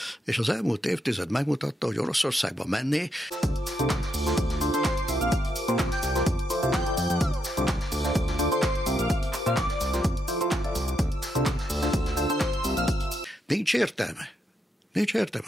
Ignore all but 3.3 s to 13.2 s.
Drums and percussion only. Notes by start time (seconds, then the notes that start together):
3.32 snare, closed hi-hat, shaker
3.43 kick, closed hi-hat, shaker
3.56 closed hi-hat
3.67 snare, open hi-hat, shaker
3.79 closed hi-hat, shaker
3.90 kick, snare, clap, closed hi-hat, shaker
4.03 snare, closed hi-hat
4.14 open hi-hat, shaker
4.27 snare, closed hi-hat, shaker
4.37 kick, closed hi-hat, shaker
4.50 snare, closed hi-hat
4.61 open hi-hat, shaker
4.74 closed hi-hat, shaker
4.84 kick, snare, clap, closed hi-hat, shaker
4.97 closed hi-hat
5.08 open hi-hat, shaker
5.21 closed hi-hat, shaker
5.32 kick, closed hi-hat, shaker
5.45 closed hi-hat
5.56 open hi-hat, shaker
5.68 closed hi-hat, shaker
5.79 kick, snare, clap, closed hi-hat, shaker
5.91 snare, closed hi-hat
6.02 snare, open hi-hat, shaker
6.15 snare, closed hi-hat, shaker
6.26 kick, closed hi-hat, shaker
6.39 closed hi-hat
6.50 open hi-hat, shaker
6.63 closed hi-hat, shaker
6.73 kick, snare, clap, closed hi-hat, shaker
6.86 closed hi-hat
6.97 open hi-hat, shaker
7.10 closed hi-hat, shaker
7.21 kick, closed hi-hat, shaker
7.34 closed hi-hat
7.44 snare, open hi-hat, shaker
7.57 closed hi-hat, shaker
7.68 kick, snare, clap, closed hi-hat, shaker
7.80 snare, closed hi-hat
7.91 open hi-hat, shaker
8.04 snare, closed hi-hat, shaker
8.15 kick, closed hi-hat, shaker
8.28 snare, closed hi-hat
8.39 open hi-hat, shaker
8.52 closed hi-hat, shaker
8.62 kick, snare, clap, closed hi-hat, shaker
8.75 closed hi-hat
8.86 open hi-hat, shaker
8.99 closed hi-hat, shaker
9.10 kick, closed hi-hat, shaker
9.22 closed hi-hat
9.33 clap, open hi-hat, shaker
9.46 closed hi-hat, shaker
9.57 kick, snare, clap, closed hi-hat, shaker
9.69 snare, closed hi-hat
9.80 snare, open hi-hat, shaker
9.93 snare, closed hi-hat, shaker
10.04 kick, closed hi-hat, shaker
10.17 closed hi-hat
10.28 open hi-hat, shaker
10.41 closed hi-hat, shaker
10.51 kick, snare, clap, closed hi-hat, shaker
10.64 closed hi-hat
10.75 open hi-hat, shaker
10.88 closed hi-hat, shaker
10.99 kick, closed hi-hat, shaker
11.12 closed hi-hat
11.22 snare, open hi-hat, shaker
11.35 closed hi-hat, shaker
11.46 kick, snare, clap, closed hi-hat, shaker
11.59 snare, closed hi-hat
11.70 open hi-hat, shaker
11.82 snare, closed hi-hat, shaker
11.93 kick, closed hi-hat, shaker
12.06 snare, closed hi-hat
12.17 open hi-hat, shaker
12.30 closed hi-hat, shaker
12.40 kick, snare, clap, closed hi-hat, shaker
12.53 closed hi-hat
12.63 open hi-hat, shaker
12.77 closed hi-hat, shaker
12.88 kick, closed hi-hat, shaker
13.00 closed hi-hat
13.12 open hi-hat, shaker